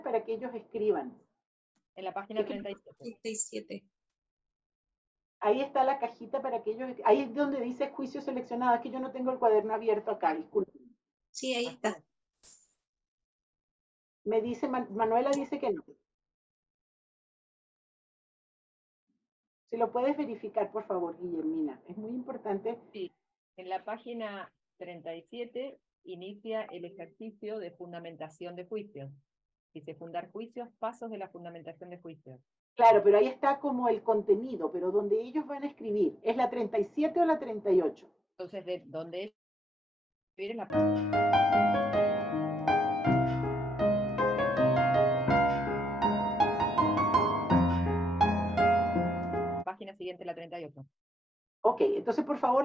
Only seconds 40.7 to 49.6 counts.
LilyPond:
\new Staff \with { instrumentName = "Upright piano" } { \time 12/8 \key aes \major \tempo 4. = 54 << { ees''8 f''16 g''16 f''16 des''16 ees''4 g''8 f''4 ees''8 c''16 des''16 ees''16 f''16 ees''8 | f''4 bes''8 aes''16 bes''16 c'''16 des'''16 c'''8 bes''4 aes''8 f''4 r8 | } \\ { aes,8 aes'8 aes8 aes'8 ees8 aes'8 c,8 aes'8 aes8 aes'8 c8 aes'8 | des,8 aes'8 aes8 aes'8 aes,8 aes'8 f,8 aes'8 aes8 aes'8 f8 aes'8 | } >> }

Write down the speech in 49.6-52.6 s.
página siguiente, la 38? Ok, entonces por favor